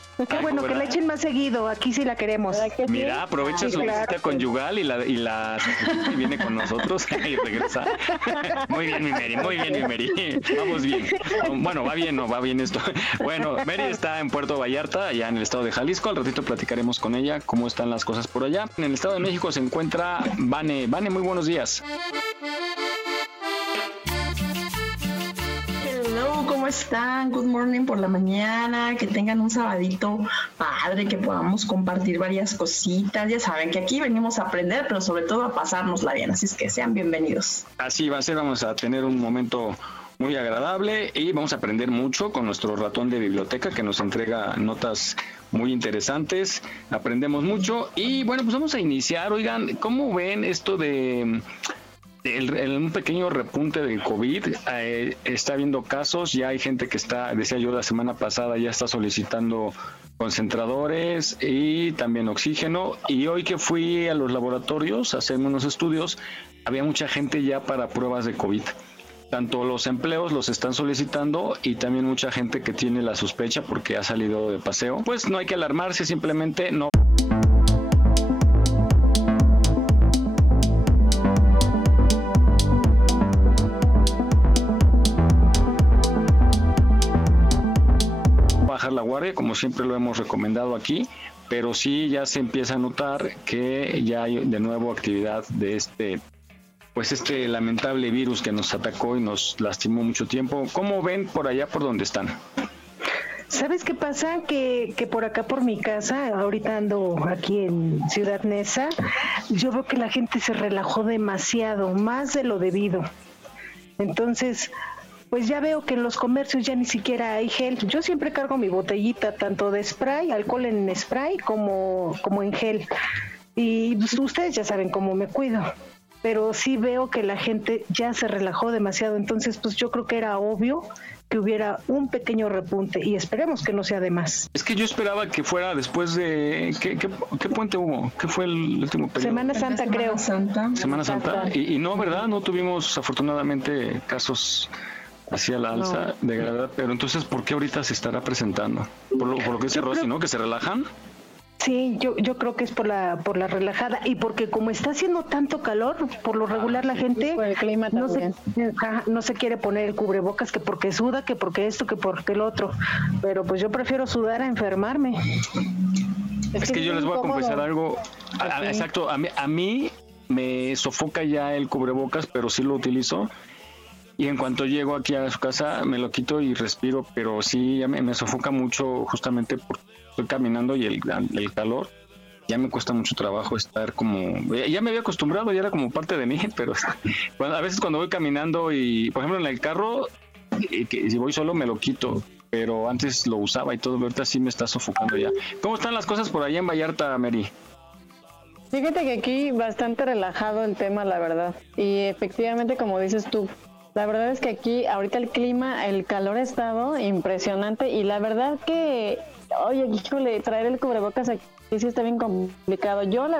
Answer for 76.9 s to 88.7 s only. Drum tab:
HH |-x-x-x-x|-x-x-x-x|-x-x-x-x|-x-x-x-x|
BD |o-o-o-o-|o-o-o-o-|o-o-o-o-|o-o-o-o-|

HH |-x-x-x-x|-x-x-x-x|
BD |o-o-o-o-|o-o-o-o-|